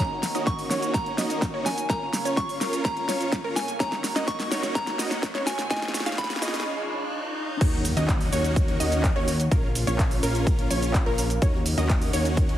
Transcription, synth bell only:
0.00 A#5
0.47 C#6
0.94 A#5
1.66 G#5
1.90 A#5
2.37 C#6
2.85 A#5
3.56 G#5
3.80 A#5
4.28 C#6
4.75 A#5
5.47 G#5
5.70 G#5
6.18 B5

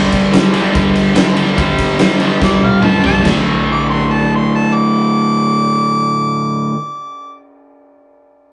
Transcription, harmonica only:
2.44 D5
2.64 F5
2.85 A5
3.06 A5
3.72 D6
3.90 C6
4.13 A5
4.35 C6
4.56 A5
4.74 D6

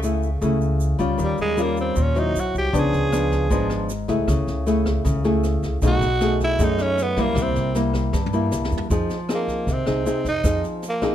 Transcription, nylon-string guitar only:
Already playing: C#3
0.03 A3 E4 G#4
0.42 C#3 A3 E4 G#4
0.99 G3 C#4 F4
1.18 D#3
1.57 G3 C#4 F4
1.96 A#2
2.15 F#3 C4 E4
2.73 C#3 F3 B3 D4
3.12 F3 B3 D4
3.50 G#2 F3 B3 D4
4.08 A3 E4 G#4
4.28 C#3
4.66 A3 E4 G#4
5.05 C#3
5.24 A3 E4 G#4
5.82 B2 A3 D#4 G#4
6.21 A3 D#4 G#4
6.59 F#2 A3 D#4 G#4
7.17 G3 A#3 E4
7.36 C3
7.75 G3 A#3 E4
8.13 G2
8.33 G3 A#3 E4
8.90 F3 C4 D#4 G#4
9.29 C4 D#4 G#4
9.68 C3
9.87 C4 D#4 G#4
10.06 C4 D#4 G#4
10.45 F3 C4 D#4 G#4
11.02 C4 D#4 G#4

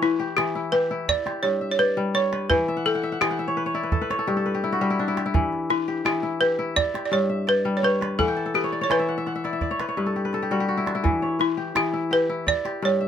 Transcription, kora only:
Already playing: E3 A3 E4 F#4 G4 A4 C#5
0.02 B4
0.20 G4
0.38 E3
0.55 E4
0.73 G4
0.91 E4
1.08 D5
1.26 G4
1.43 G2
1.61 E5
1.79 D5
1.97 G3
2.14 C#5
2.32 B4
2.50 E3
2.68 E5
2.77 F#5
2.86 G5
2.95 F#5
3.03 E5
3.12 F#5
3.21 E3 G5
3.31 F#5
3.39 E5
3.48 C#5
3.57 B4
3.66 C#5
3.75 E4 D5
3.83 B4
3.92 A4
4.01 B4
4.10 C#5
4.19 A4
4.27 G2 G4
4.37 A4
4.46 B4
4.54 G4
4.64 E4
4.72 F#4
4.81 G3 G4
4.90 E4
4.99 D4
5.08 E4
5.17 G4
5.26 E4
5.34 E3
5.70 B4
5.88 G4
6.05 E3
6.23 E4
6.41 G4
6.59 E4
6.76 D5
6.94 G4
7.12 G2
7.29 E5
7.47 D5
7.65 G3
7.83 C#5
8.01 B4
8.19 E3 F#5
8.28 G5
8.36 A5
8.46 A4
8.54 B4
8.64 C#5
8.72 D5
8.81 C#5
8.90 E3 D5
8.99 E5
9.09 F#5
9.18 E5
9.27 F#5
9.36 E5
9.45 E4 D5
9.53 E5
9.62 D5
9.71 C#5
9.80 B4
9.89 C#5
9.97 G2 B4
10.06 A4
10.16 G4
10.25 B4
10.34 A4
10.43 G4
10.51 G3 F#4
10.60 G4
10.68 F#4
10.77 E4
10.86 D4
10.95 E4
11.04 E3
11.22 C#5
11.39 B4
11.57 G4
11.75 E3
11.93 E4
12.11 G4
12.29 E4
12.47 D5
12.65 G4
12.82 G2
13.01 E5

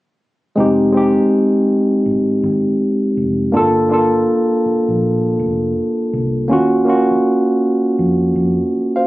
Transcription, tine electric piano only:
0.56 G#3 C4 D#4
0.60 G4
0.92 G#3 C4 D#4
0.97 G4
3.52 A#3 D4 F4
3.57 A4
3.89 A#3 D4 F4
3.94 A4
6.48 A#3 C#4 F4
6.53 F#4
6.85 A#3 C#4 F4
6.89 F#4
8.96 C5 F5

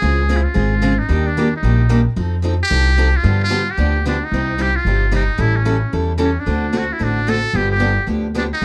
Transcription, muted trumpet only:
Already playing: G#4
0.37 E4
0.44 F4
0.99 D#4
1.27 D4
1.56 D#4
2.63 G4
3.17 F4
3.44 F4
3.71 G4
4.08 D4
4.25 D#4
4.62 G4
4.76 F4
5.15 D#4
5.41 E4
5.56 C#4
6.25 C#4
6.40 D4
6.78 F#4
6.93 E4
7.03 D4
7.29 A4
7.56 G4
7.72 G4
8.38 D4
8.53 D#4

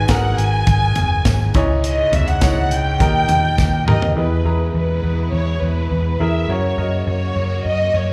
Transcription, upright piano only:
Already playing: G#2 D#3 F#4 G#4 B4
0.09 F#4 G#4 A#4
1.55 G#2 D#4 E4 C#5
2.41 D#4 E4 C#5
3.00 A#2 D#4 G4 A#4
3.88 D#4 G4 A#4
4.16 B2 E4 G#4 B4
4.45 E4 G#4 A#5
6.20 E4 G#4 A#4
6.49 C#3 F#4 A#4 C#5
6.78 F#4 A#4 D#5

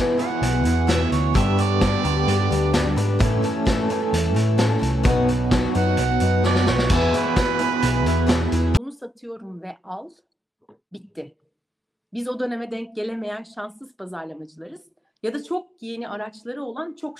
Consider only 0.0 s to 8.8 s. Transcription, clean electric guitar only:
Already playing: E2 B2 E3 B3 E4 G#4
0.18 E2 B2 E3 B3 E4 G#4
1.34 G2 D3 G3 B3 D4 G4
2.03 G2 D3 G3 B3 D4 G4
3.19 A2 E3 A3 C#4 A4
3.89 A2 E3 A3 C#4 A4
5.04 B2 F#3 B3 D#4 F#4
5.74 B2 F#3 B3 D#4 F#4
6.90 E2 B2 E3 B3 E4 G#4
7.59 E2 B2 E3 B3 E4 G#4
8.74 G2

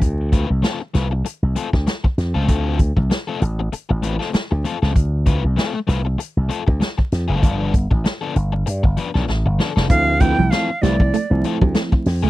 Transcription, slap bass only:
0.02 D2
0.50 C2
0.95 C2
1.43 C2
1.73 D2
2.18 F2
2.35 C#2
2.48 D2
2.97 C2
3.42 A1
3.90 A1
4.34 muted slap bass stroke
4.51 D2
4.82 C#2
4.96 D2
5.44 C2
5.88 C2
6.37 C2
6.68 D2
7.12 F2
7.29 F#1
7.43 G1
7.91 A1
8.36 G1
8.67 G2
8.84 G1
9.15 B1
9.28 A1
9.45 G1
9.76 F1
9.90 D2
10.38 C2
10.83 C2
11.31 C2
11.62 D2
12.06 F2
12.23 C#2

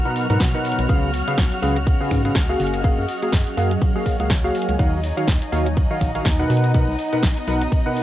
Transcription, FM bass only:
0.30 G#2
0.40 B2
0.79 B1
0.89 C#2
1.38 C#2
1.62 C#2
2.11 G#2
2.35 C#2
2.60 F#1
2.98 F#2
3.33 F#2
3.58 F#2
4.20 C#2
4.69 C#2
4.79 D#2
5.28 D#2
5.53 D#2
6.01 A#1
6.26 D#2
6.50 B2
6.88 B1
7.23 B1
7.48 B1

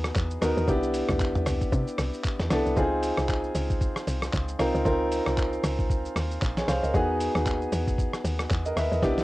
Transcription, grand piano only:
Already playing: B3 D#4 F#4 G#4
0.41 B3 D#4 F#4 A#4
0.68 B3 D4 E4 G4
2.50 B3 D4 E4 A4
2.77 C4 D#4 F4 G#4
4.59 C4 D#4 F4 A#4
4.85 C4 D#4 F4 A#4
6.57 G#4 C#5
6.68 C5 F5
6.83 A#4 D#5
6.94 B3 D#4 F#4 G#4
8.66 A#4 D#5
8.77 B4 E5
8.92 A#4 D#5
9.02 B3 D4 E4 G4

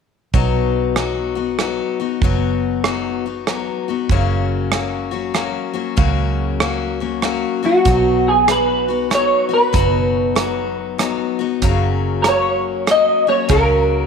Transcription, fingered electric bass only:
0.34 B1
2.22 F#1
4.10 F#1
5.98 C#2
7.86 B1
9.74 F#1
11.62 F#1
13.50 C#2

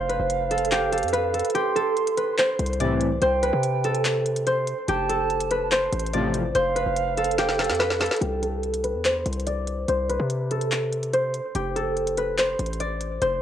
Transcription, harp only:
Already playing: G4 A4 C5 D5
0.09 B4
0.51 A4
0.72 G4
0.92 A4
1.13 B4
1.34 A4
1.55 G4
1.76 A4
2.17 B4
2.38 C5
2.80 D5
3.22 C5
3.43 B4
3.85 A4
4.47 C5
4.89 G4
5.09 A4
5.51 B4
5.72 C5
6.13 D5
6.55 C5
6.76 B4
7.18 A4
7.39 G4
7.59 A4
7.80 B4
8.00 A4
8.21 G4
8.42 A4
8.84 B4
9.05 C5
9.47 D5
9.89 C5
10.09 B4
10.51 A4
11.13 C5
11.55 G4
11.76 A4
12.18 B4
12.38 C5
12.80 D5
13.22 C5

